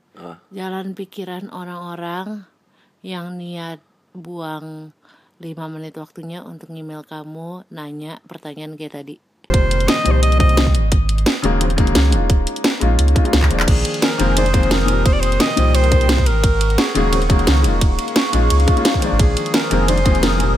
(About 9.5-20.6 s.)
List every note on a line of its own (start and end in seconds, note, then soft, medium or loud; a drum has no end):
9.50 9.87 F1 medium
9.50 10.02 A#2 medium
9.50 10.03 C3 medium
9.50 10.04 D#3 medium
9.50 10.05 F3 medium
9.50 10.05 G3 medium
9.50 9.90 C5 loud
9.50 kick loud
9.50 closed hi-hat medium
9.71 closed hi-hat medium
9.80 closed hi-hat soft
9.88 10.13 D#5 loud
9.88 snare loud
9.88 closed hi-hat medium
10.04 10.76 C2 medium
10.04 10.37 A#2 medium
10.04 10.38 C3 medium
10.04 10.39 D#3 medium
10.04 10.39 F3 medium
10.04 10.39 G3 loud
10.04 closed hi-hat medium
10.11 10.22 C5 loud
10.22 10.39 D#5 loud
10.22 closed hi-hat medium
10.32 closed hi-hat soft
10.39 10.73 A#2 medium
10.39 10.73 C3 medium
10.39 10.74 D#3 medium
10.39 10.74 F3 medium
10.39 10.75 G3 medium
10.39 10.72 D#5 loud
10.39 kick loud
10.39 closed hi-hat medium
10.49 closed hi-hat soft
10.57 snare loud
10.57 closed hi-hat medium
10.67 kick medium
10.74 11.25 G#1 medium
10.74 closed hi-hat medium
10.92 kick loud
10.92 closed hi-hat medium
11.09 closed hi-hat medium
11.18 closed hi-hat soft
11.26 snare loud
11.26 closed hi-hat medium
11.42 11.94 D#1 medium
11.42 11.58 C#3 loud
11.42 11.59 D#3 medium
11.42 11.59 F#3 medium
11.42 11.59 G#3 medium
11.42 11.60 A#3 loud
11.42 closed hi-hat medium
11.59 11.65 C#3 medium
11.59 11.65 D#3 medium
11.59 11.66 F#3 medium
11.59 11.66 G#3 medium
11.59 11.67 C4 loud
11.59 closed hi-hat medium
11.70 closed hi-hat soft
11.76 12.10 C#3 loud
11.76 12.10 D#3 medium
11.76 12.11 F#3 medium
11.76 12.08 G#3 medium
11.76 12.10 A#3 loud
11.76 kick loud
11.76 closed hi-hat medium
11.87 closed hi-hat soft
11.95 12.14 C#2 loud
11.95 snare loud
11.95 closed hi-hat medium
12.10 12.46 D#1 medium
12.10 12.78 G#3 medium
12.10 12.79 A#3 medium
12.10 12.80 C#4 medium
12.10 closed hi-hat medium
12.14 12.80 D#4 medium
12.14 12.81 F4 medium
12.30 kick loud
12.30 closed hi-hat medium
12.47 closed hi-hat medium
12.56 closed hi-hat soft
12.64 snare loud
12.64 closed hi-hat loud
12.80 12.97 A#1 medium
12.80 13.13 G#3 medium
12.80 13.14 A#3 medium
12.80 13.14 C#4 medium
12.80 13.15 D#4 medium
12.80 13.15 F4 loud
12.80 closed hi-hat medium
12.99 13.14 C#2 loud
12.99 closed hi-hat loud
13.08 closed hi-hat soft
13.14 13.20 G#3 medium
13.14 13.21 A#3 medium
13.14 13.21 C#4 medium
13.14 13.21 D#4 medium
13.14 13.22 F4 medium
13.14 kick loud
13.14 closed hi-hat medium
13.24 13.48 G#3 medium
13.24 13.48 A#3 medium
13.24 13.49 C#4 medium
13.24 13.49 D#4 medium
13.24 13.49 F4 medium
13.24 closed hi-hat soft
13.33 13.49 C#2 medium
13.33 snare loud
13.33 closed hi-hat loud
13.42 kick medium
13.42 clap medium
13.48 13.66 D#1 medium
13.48 14.16 D#3 medium
13.48 14.17 F3 medium
13.48 14.18 G#3 medium
13.48 closed hi-hat medium
13.52 14.18 A#3 medium
13.52 14.19 D4 medium
13.60 clap loud
13.67 13.83 A#1 loud
13.67 14.04 G#4 medium
13.67 15.04 C5 medium
13.67 15.04 G#5 medium
13.67 16.24 D#6 loud
13.67 kick loud
13.67 closed hi-hat loud
13.67 crash medium
13.67 ride medium
13.85 closed hi-hat medium
13.85 ride medium
13.94 closed hi-hat soft
14.02 14.37 A#4 medium
14.02 snare loud
14.02 closed hi-hat loud
14.02 ride medium
14.18 15.04 F1 medium
14.18 14.34 D#3 loud
14.18 14.35 F3 medium
14.18 14.35 G#3 medium
14.18 14.35 A#3 medium
14.18 14.36 C4 loud
14.18 closed hi-hat medium
14.18 ride medium
14.35 14.41 D#3 medium
14.35 14.41 F3 medium
14.35 14.42 G#3 medium
14.35 14.42 A#3 medium
14.35 14.43 D4 loud
14.35 14.73 C5 loud
14.35 closed hi-hat loud
14.35 ride medium
14.46 closed hi-hat soft
14.53 14.86 D#3 loud
14.53 14.86 F3 medium
14.53 14.87 G#3 medium
14.53 14.87 A#3 medium
14.53 14.87 C4 loud
14.53 kick loud
14.53 closed hi-hat medium
14.53 ride medium
14.63 closed hi-hat soft
14.71 15.07 A#4 loud
14.71 snare loud
14.71 closed hi-hat loud
14.71 ride medium
14.86 15.54 A#2 medium
14.86 15.55 C3 medium
14.86 15.56 D#3 medium
14.86 closed hi-hat medium
14.86 ride medium
14.90 15.56 F3 medium
14.90 15.57 G3 medium
15.06 15.39 F1 medium
15.06 17.62 A#4 medium
15.06 15.15 C5 loud
15.06 16.25 G5 medium
15.06 kick loud
15.06 closed hi-hat loud
15.06 ride medium
15.13 15.22 D5 medium
15.20 15.42 C5 loud
15.20 closed hi-hat medium
15.20 ride medium
15.32 closed hi-hat soft
15.40 15.76 D#5 loud
15.40 snare loud
15.40 closed hi-hat loud
15.40 ride medium
15.56 16.28 C2 medium
15.56 15.89 A#2 medium
15.56 15.90 C3 medium
15.56 15.90 D#3 medium
15.56 15.91 F3 medium
15.56 15.91 G3 loud
15.56 closed hi-hat medium
15.56 ride medium
15.75 16.28 C5 loud
15.75 closed hi-hat loud
15.75 ride medium
15.84 closed hi-hat soft
15.91 16.25 A#2 medium
15.91 16.25 C3 medium
15.91 16.25 D#3 medium
15.91 16.26 F3 medium
15.91 16.26 G3 medium
15.91 kick loud
15.91 closed hi-hat medium
15.91 ride medium
16.01 closed hi-hat soft
16.09 snare loud
16.09 closed hi-hat loud
16.09 ride medium
16.18 kick medium
16.26 16.77 G#1 medium
16.26 16.80 A#4 loud
16.26 17.63 F#5 medium
16.26 17.63 C#6 loud
16.26 closed hi-hat medium
16.26 ride medium
16.44 kick loud
16.44 closed hi-hat loud
16.44 ride medium
16.61 closed hi-hat medium
16.61 ride medium
16.70 closed hi-hat soft
16.78 16.95 G#4 medium
16.78 snare loud
16.78 closed hi-hat loud
16.78 ride medium
16.94 17.46 D#1 medium
16.94 17.10 C#3 loud
16.94 17.10 D#3 medium
16.94 17.11 F#3 medium
16.94 17.11 G#3 medium
16.94 17.12 A#3 loud
16.94 17.28 G#4 medium
16.94 closed hi-hat medium
16.94 ride medium
17.11 17.17 C#3 medium
17.11 17.17 D#3 medium
17.11 17.18 F#3 medium
17.11 17.18 G#3 medium
17.11 17.18 C4 loud
17.11 closed hi-hat medium
17.11 ride medium
17.22 closed hi-hat soft
17.29 17.62 C#3 loud
17.29 17.62 D#3 medium
17.29 17.63 F#3 medium
17.29 17.60 G#3 medium
17.29 17.61 A#3 loud
17.29 kick loud
17.29 closed hi-hat medium
17.29 ride medium
17.39 closed hi-hat soft
17.47 17.66 C#2 loud
17.47 snare loud
17.47 closed hi-hat loud
17.47 ride medium
17.61 17.98 D#1 medium
17.61 18.30 G#3 medium
17.61 18.31 A#3 medium
17.61 18.31 C#4 medium
17.61 19.18 G#4 medium
17.61 19.18 F5 medium
17.61 19.18 C#6 loud
17.61 closed hi-hat medium
17.61 ride medium
17.66 18.32 D#4 medium
17.66 18.33 F4 medium
17.81 kick loud
17.81 closed hi-hat medium
17.81 ride medium
17.99 closed hi-hat medium
17.99 ride medium
18.08 closed hi-hat soft
18.16 snare loud
18.16 closed hi-hat medium
18.16 ride medium
18.32 18.49 A#1 medium
18.32 18.65 G#3 medium
18.32 18.66 A#3 medium
18.32 18.66 C#4 medium
18.32 18.67 D#4 medium
18.32 18.67 F4 loud
18.32 closed hi-hat medium
18.32 ride medium
18.50 18.66 C#2 loud
18.50 closed hi-hat medium
18.50 ride medium
18.60 closed hi-hat soft
18.66 18.72 G#3 medium
18.66 18.72 A#3 medium
18.66 18.73 C#4 medium
18.66 18.73 D#4 medium
18.66 18.74 F4 medium
18.66 kick loud
18.66 closed hi-hat medium
18.66 ride soft
18.76 19.00 G#3 medium
18.76 19.00 A#3 medium
18.76 19.00 C#4 medium
18.76 19.01 D#4 medium
18.76 19.01 F4 medium
18.76 closed hi-hat soft
18.85 snare loud
18.85 closed hi-hat medium
18.85 ride medium
18.94 kick medium
18.99 19.68 D#3 medium
18.99 19.69 F3 medium
18.99 19.69 G#3 medium
18.99 closed hi-hat medium
18.99 ride medium
19.04 19.70 A#3 medium
19.04 19.71 D4 medium
19.12 19.19 G#1 medium
19.19 19.35 A#1 loud
19.19 19.51 G#4 medium
19.19 20.56 C5 medium
19.19 20.56 G#5 medium
19.19 20.57 D#6 loud
19.19 kick loud
19.19 closed hi-hat medium
19.19 ride medium
19.37 closed hi-hat medium
19.37 ride medium
19.46 closed hi-hat soft
19.54 19.90 A#4 medium
19.54 snare loud
19.54 closed hi-hat medium
19.54 ride medium
19.70 20.56 F1 medium
19.70 19.86 D#3 loud
19.70 19.86 F3 medium
19.70 19.87 G#3 medium
19.70 19.87 A#3 medium
19.70 19.87 C4 loud
19.70 closed hi-hat medium
19.70 ride medium
19.87 19.93 D#3 medium
19.87 19.93 F3 medium
19.87 19.93 G#3 medium
19.87 19.94 A#3 medium
19.87 19.94 D4 loud
19.87 20.25 C5 loud
19.87 closed hi-hat medium
19.87 ride medium
19.98 closed hi-hat soft
20.04 20.37 D#3 medium
20.04 20.38 F3 medium
20.04 20.38 G#3 medium
20.04 20.39 A#3 medium
20.04 20.39 C4 loud
20.04 kick loud
20.04 closed hi-hat medium
20.04 ride medium
20.15 closed hi-hat soft
20.23 20.57 A#4 loud
20.23 snare loud
20.23 closed hi-hat medium
20.23 ride medium
20.37 20.57 A#2 medium
20.37 20.57 C3 medium
20.37 20.57 D#3 medium
20.37 closed hi-hat medium
20.37 ride medium
20.42 20.57 F3 medium
20.42 20.57 G3 medium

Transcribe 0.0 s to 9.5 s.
Ah, jalan pikiran orang-orang yang niat buang 5 menit waktunya untuk email kamu nanya pertanyaan kayak tadi.